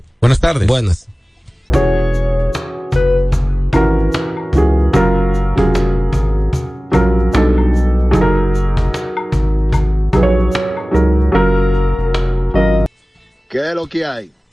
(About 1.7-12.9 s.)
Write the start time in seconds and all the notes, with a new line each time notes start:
1.72 E1 E3 C#4 F#4 G#4 C#5, cajon bass, shaker
2.14 cajon slap, shaker
2.39 cajon slap
2.54 cajon slap, shaker
2.79 cajon slap
2.92 F#1 B4, cajon bass, shaker
3.19 cajon slap
3.32 cajon bass, shaker
3.73 G#1 E3 C#4 F#4 A#4, cajon bass, high woodblock, shaker
3.99 cajon slap
4.12 cajon slap, shaker
4.37 high woodblock
4.53 C#2 E3 C#4 F#4, cajon bass, shaker
4.58 G#4
4.80 cajon slap
4.93 F#1 F#3 C#4 F4 A#4, cajon bass, shaker
5.34 cajon slap, shaker
5.55 F1 F#3 C#4 F4 G#4, cajon bass
5.75 cajon slap, shaker
5.99 cajon slap
6.13 G#1, cajon bass, shaker
6.40 cajon slap
6.53 cajon bass, shaker
6.92 A#1 F#3 C#4 F4 A#4, cajon bass, high woodblock, shaker
7.19 cajon slap
7.33 B1 B2 G3 D4 D#4 A4, cajon slap, shaker
7.58 high woodblock
7.73 cajon slap, shaker
8.00 cajon slap
8.11 F#1 F#3 D#4 G#4 A4, cajon bass, shaker
8.21 A#4
8.38 cajon slap
8.54 cajon slap, shaker
8.77 cajon bass
8.94 cajon slap, shaker
9.17 cajon slap, high woodblock
9.32 G#1, cajon bass, shaker
9.59 cajon slap
9.72 cajon bass, high woodblock, shaker
9.99 cajon slap
10.13 A#1 F#3 D#4 G#4 B4, cajon bass, high woodblock, shaker
10.23 C#5
10.39 cajon slap
10.52 cajon slap, shaker
10.77 cajon slap, high woodblock
10.91 C#2 F#3 D#4 G#4 A#4, cajon slap
10.95 shaker
11.20 cajon slap
11.32 F#1 F#3 C#4 F4 A#4, cajon slap
11.74 cajon slap
11.98 F1, cajon slap
12.14 cajon slap
12.39 cajon slap
12.54 G#1 F#3 C#4 F4 A#4 D#5, cajon slap
12.79 cajon slap